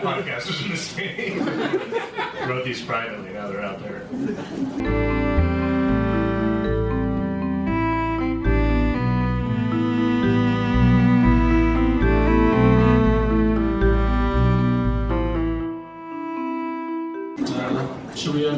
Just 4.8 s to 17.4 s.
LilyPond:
<<
  \new Staff \with { instrumentName = "Marimba" } { \time 7/8 \key a \minor \tempo 4 = 117 a'8 c'4 c'4 e'8 e'8 | a'8 c'4 c'4 e'8 e'8 | g'8 b4 b4 e'8 e'8 | g'8 b4 b4 e'8 e'8 |
g'8 b4 b4 e'8 e'8 | g'8 b4 b4 e'8 e'8 | e'4 d'8 c'4 e'8 g'8 | }
  \new Staff \with { instrumentName = "Cello" } { \time 7/8 \key a \minor d'4 c'4 a4 a8 | g2 e'4 c'8 | d'4 b4 a4 a8 | g2 e'4 c'8 |
d'8 e'8 c'8 b8 a4. | g2~ g8 r4 | e'2.~ e'8 | }
  \new Staff \with { instrumentName = "Viola" } { \clef bass \time 7/8 \key a \minor g2.~ g8~ | g2. r8 | b2.~ b8~ | b2.~ b8 |
a2. g8~ | g2~ g8 f8 e8 | r2. r8 | }
  \new Staff \with { instrumentName = "Upright bass" } { \clef bass \time 7/8 \key a \minor a,,4 e,4 a,,4. | a,,4 e,4 a,,4. | a,,4 b,,4 a,,4. | a,,4 b,,4 a,,4. |
a,,4 b,,4 a,,4. | a,,4 b,,4 a,,4. | r2. r8 | }
>>